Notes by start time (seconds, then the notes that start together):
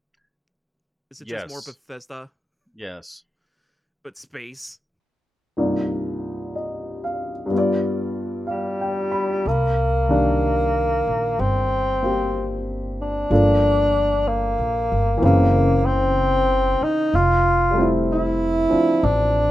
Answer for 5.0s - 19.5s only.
5.57 C2 G2 A#3 D#4 F4 D5
6.55 D#5
7.04 F5
7.46 G2 G3
7.51 B3 F4
7.58 D5
8.47 G3 F5
8.81 G5
9.11 B5
9.45 C2 A#3
10.09 D#3 G3 A#3 D4
11.07 A#1
11.39 G1 C4
12.02 A#3 C4 G4
13.02 D4
13.30 G1 F3 A#3 D4 A4
14.28 A#3
14.58 A#1
14.92 G1
15.17 E3 A#3
15.22 F#1 C#3 A#3 C4
15.86 C4
16.81 D#4, muted upright bass stroke
17.14 F1 F4
17.71 G3 A3
17.78 C4 E4
18.12 E4
18.69 F3 C4 D4, muted upright bass stroke
19.03 A1 D4